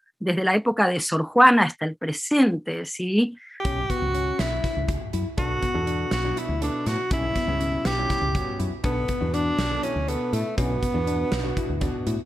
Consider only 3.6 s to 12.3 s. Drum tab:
HH |xxxxxxx|xxxxxxx|xxxxxxx|xxxxxxx|
SD |---oo--|---o--o|-o-oo--|---o---|
BD |oo--oo-|oo-----|oo--oo-|oo-----|

HH |xxxxxxx|
SD |---o---|
BD |oo--oo-|